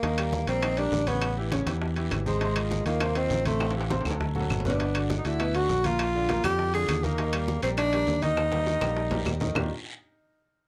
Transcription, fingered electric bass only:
\new Staff \with { instrumentName = "Fingered electric bass" } { \clef bass \time 4/4 \key ees \major \tempo 4 = 202 ees,4. bes,,4. a,,4~ | a,,4. e,4. aes,,4~ | aes,,4. ees,4. a,,4~ | a,,4. d,4. g,,4~ |
g,,4. d,4. bes,,4~ | bes,,4. f,4. ees,4~ | ees,4. bes,,4. ees,4~ | ees,4. bes,,4. ees,4 |
ees,8 r2. r8 | }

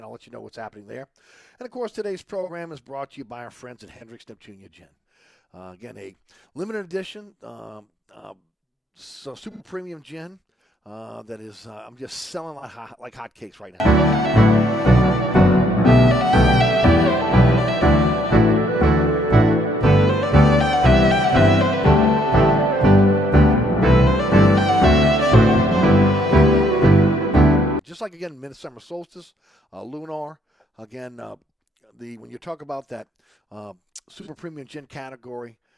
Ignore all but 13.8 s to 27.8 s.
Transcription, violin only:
\new Staff \with { instrumentName = "Violin" } { \time 4/4 \key g \major \tempo 4 = 120 d''8 fis''16 e''16 d''2~ d''8 r8 | e''8 d''16 fis''16 g''8 e''8 d''8 c''16 a'16 b'8 d''16 e''16 | d''4 r2. | b'8 c''16 d''16 d''8 g''16 fis''16 e''8 g''16 fis''16 e''8 c''16 b'16 |
a'2 r2 | b'8 c''16 d''16 d''8 g''16 fis''16 e''8. d''16 c''8. c''16 | b'2. r4 | }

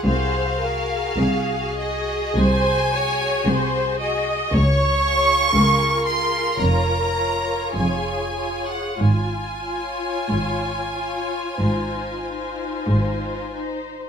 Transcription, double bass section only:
\new Staff \with { instrumentName = "Double bass section" } { \clef bass \time 4/4 \key des \major \tempo 4 = 52 c,4 c,4 c,4 c,4 | des,4 des,4 f,,4 f,,4 | aes,,4 aes,,4 aes,,4 aes,,4 | }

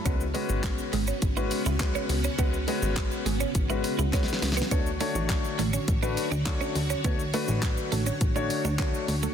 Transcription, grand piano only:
\new Staff \with { instrumentName = "Grand piano" } { \time 4/4 \key cis \phrygian \tempo 4 = 103 <gis cis' fis' b'>16 r16 <gis cis' fis' b'>4 r8. <gis cis' fis' b'>8 r16 <gis cis' fis' b'>8 r8 | <gis cis' fis' b'>16 r16 <gis cis' fis' b'>4 r8. <gis cis' fis' b'>8 r16 <gis cis' fis' b'>8 r8 | <a d' fis' cis''>16 r16 <a d' fis' cis''>4 r8. <a d' fis' b'>8 r16 <a d' fis' cis''>8 r8 | <a d' fis' cis''>16 r16 <a d' fis' b'>4 r8. <a d' fis' cis''>8 r16 <a d' fis' cis''>8 r8 | }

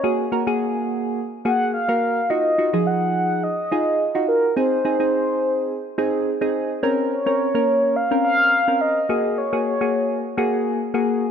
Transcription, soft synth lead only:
\new Staff \with { instrumentName = "Soft synth lead" } { \time 4/4 \key bes \minor \tempo 4 = 106 des''8 r2 ges''8 f''4 | ees''4 ges''4 ees''4. bes'8 | c''2. r4 | r8 des''4. f''8 f''4 ees''8~ |
ees''8 des''8 des''4 r2 | }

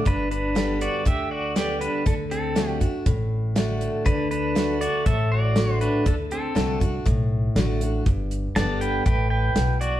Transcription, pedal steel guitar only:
\new Staff \with { instrumentName = "Pedal steel guitar" } { \time 4/4 \key g \major \tempo 4 = 120 <d' b'>8 <d' b'>4 <fis' d''>8 <g' e''>8 <fis' d''>8 <g' d''>8 <d' b'>8 | <d' a'>8 <c' a'>4 r2 r8 | <d' b'>8 <d' b'>4 <fis' d''>8 <a' e''>8 <fis' d''>4 <d' b'>8 | <d' a'>8 <c' a'>4 r2 r8 |
r4 <d'' a''>8 <b' g''>8 <b' g''>8 <b' g''>4 <fis' d''>8 | }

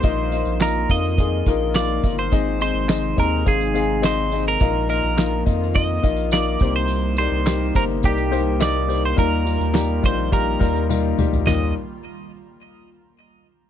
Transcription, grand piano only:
<<
  \new Staff \with { instrumentName = "Grand piano" } { \time 4/4 \key ees \major \tempo 4 = 105 <bes ees' f' ees''>8 <bes ees' f' ees''>8 <bes ees' f' ees''>8 <bes ees' f' f''>8 <bes ees' f' aes'>8 <bes ees' f' bes'>8 <bes ees' f' f''>8 <bes ees' f' ees''>8 | <c' ees' aes' ees''>8 <c' ees' aes' ees''>8 <c' ees' aes' ees''>8 <c' ees' aes' ees''>8 <c' ees' aes' f''>8 <c' ees' aes' f''>8 <c' ees' aes' ees''>8 <c' ees' aes' ees''>8 | <bes ees' f' ees''>8 <bes ees' f' ees''>8 <bes ees' f' ees''>8 <bes ees' f' ees''>8 <bes ees' f' ees''>8 <bes ees' f' ees''>8 <bes ees' f' ees''>8 <bes ees' g' c''>8~ | <bes ees' g' c''>8 <bes ees' g' d''>8 <bes ees' g' bes'>8 <bes ees' g' c''>8 <bes ees' g' d''>8 <bes ees' g' c''>8 <bes ees' g' ees''>8 <bes ees' g' c''>8 |
<g ees' f' bes'>8 <g ees' f' bes'>8 <g ees' f' g'>8 <g ees' f' bes'>8 <g ees' f' g'>8 <g ees' f' bes'>8 <g ees' f' bes'>8 <g ees' f' g'>8 | <g ees' f' bes'>8 r2. r8 | }
  \new Staff \with { instrumentName = "Grand piano" } { \clef bass \time 4/4 \key ees \major bes,4. r2 r8 | aes,4. r2 r8 | bes,4. r2 c8~ | c4 r2. |
ees4. r2 r8 | ees,8 r2. r8 | }
>>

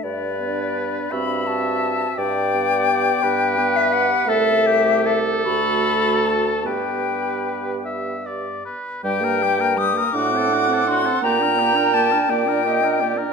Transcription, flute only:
\new Staff \with { instrumentName = "Flute" } { \time 6/8 \key g \major \tempo 4. = 55 d''4. b''8 a''4 | g''2~ g''16 e''16 fis''8 | e''4. b''4 a''8 | g''4. r4. |
\key g \minor g''4 ees'''8 d'''4 c'''8 | bes''4 a''8 g''4. | }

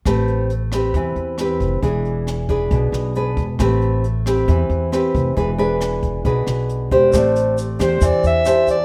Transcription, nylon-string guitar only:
\new Staff \with { instrumentName = "Nylon-string guitar" } { \time 4/4 \key a \minor \tempo 4 = 136 << { <c' g' b'>4 r8 <c' g' b'>4. <c' g' b'>4 | <d' gis' b'>4. <d' gis' b'>4. <d' gis' b'>8 r8 | <c' g' b'>4 r8 <c' g' b'>4. <c' g' b'>4 | <d' gis' b'>8 <d' gis' b'>4. <d' gis' b'>4. <d' g' c''>8~ |
<d' g' c''>4 r8 <d' g' c''>4. <d' g' c''>8 r8 | } \\ { a2 e2 | e2 b,2 | a2 e2 | e2 b,2 |
a2 e2 | } >> }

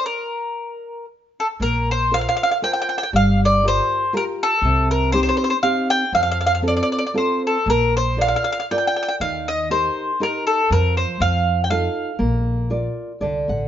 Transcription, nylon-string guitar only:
\new Staff \with { instrumentName = "Nylon-string guitar" } { \time 3/4 \key bes \major \tempo 4 = 118 << { r2. | r2. | r2. | r2. |
r2. | r2. | r2. | r2. |
r2 d''8 fis''8 | } \\ { r2. | bes4 <f' bes' c''>4 <f' bes' c''>4 | g4 <f' g' bes'>4 <f' g' bes'>4 | c4 <c' ees' g'>4 <c' ees' g'>4 |
f4 <c' f' a'>4 <c' f' a'>4 | bes4 <f' bes' d''>4 <f' bes' d''>4 | ees4 <ees' g' bes'>4 <ees' g' bes'>4 | f4 f4 <ees' f' a'>4 |
bes4 <f' bes' d''>4 d4 | } >> }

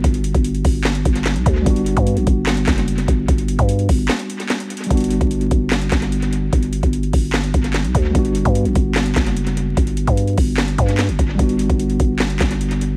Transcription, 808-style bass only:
\new Staff \with { instrumentName = "808-style bass" } { \clef bass \time 4/4 \key g \major \tempo 4 = 148 g,,8. g,,8. g,,4 g,,8. b,,16 d,8 | g,,8. g,8 a,,16 g,,4 fis,,4 g,,8 | g,,8. g,8. g,,8 r2 | g,,8. g,,8. g,,4 g,,4. |
g,,8. g,,8. g,,4 g,,8. b,,16 d,8 | g,,8. g,8 a,,16 g,,4 fis,,4. | g,,8. g,8. g,,4 g,8. fis,,16 g,,8 | g,,8. g,,8. g,,4 g,,4. | }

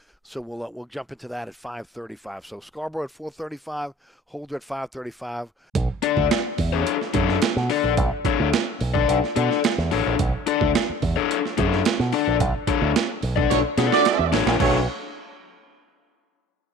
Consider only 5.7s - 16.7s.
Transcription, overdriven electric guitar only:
\new Staff \with { instrumentName = "Overdriven electric guitar" } { \time 4/4 \key b \minor \tempo 4 = 108 r8 <d' a' d''>8 r8. <d' a' cis''>8 r16 <d' a' cis''>8 r8 <d' a' d''>8 | r8 <d' a' cis''>8 r8. <d' a' d''>8 r16 <d' a' d''>8 r8 <d' a' cis''>8 | r8 <d' a' d''>8 r8. <d' a' cis''>8 r16 <d' a' cis''>8 r8 <d' a' d''>8 | r8 <d' a' cis''>8 r8. <d' a' d''>8 r16 <d' a' d''>8 r8 <d' a' cis''>8 |
<d' a' cis''>16 r2. r8. | }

